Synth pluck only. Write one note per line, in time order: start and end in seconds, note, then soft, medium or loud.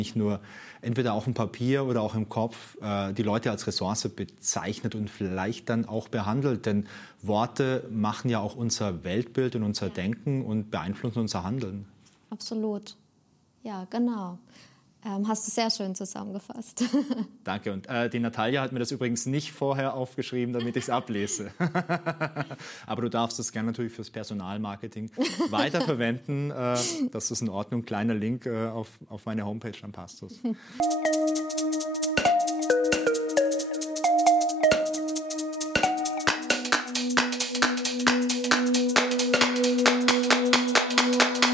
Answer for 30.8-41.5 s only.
31.05 31.24 D#5 medium
32.25 32.53 F5 medium
32.70 32.91 B4 medium
33.07 33.26 A#4 medium
33.37 33.58 C#5 medium
34.04 34.20 F5 medium
34.26 34.47 F5 medium
34.63 34.83 D#5 medium
35.83 36.11 F#5 medium